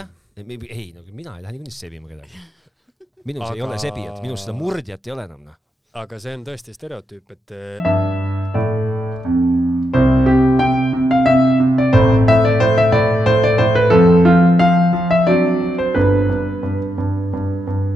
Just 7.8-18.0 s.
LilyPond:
<<
  \new Staff \with { instrumentName = "Grand piano" } { \time 3/4 \key c \major \tempo 4 = 89 << { e''4 d''4 r4 | c''8 g'8 g''8. f''16 e''8. d''16 | c''8 e''16 d''16 c''16 e''16 d''8 c''16 d''16 c''16 b'16 | a'8 f'8 f''8. e''16 d''8. c''16 |
b'2 r4 | } \\ { d'2. | <c' e'>2. | c'2. | c'2 <c' d'>4 |
<b d'>2. | } >> }
  \new Staff \with { instrumentName = "Grand piano" } { \clef bass \time 3/4 \key c \major g,4 a,4 f,4 | <c, c>8 c8 c8 c8 c8 c8 | <a,, a,>8 a,8 a,8 a,8 a,8 a,8 | <f, f>8 f8 f8 f8 fis8 fis8 |
<g,, g,>8 g,8 g,8 g,8 g,8 g,8 | }
>>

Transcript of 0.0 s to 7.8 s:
jah, ei, no mina ei lähe niikuinii sebima kedagi. minus aga... ei ole sebijat, minus seda murdjat ei ole enam, noh. aga see on tõesti stereotüüp, et,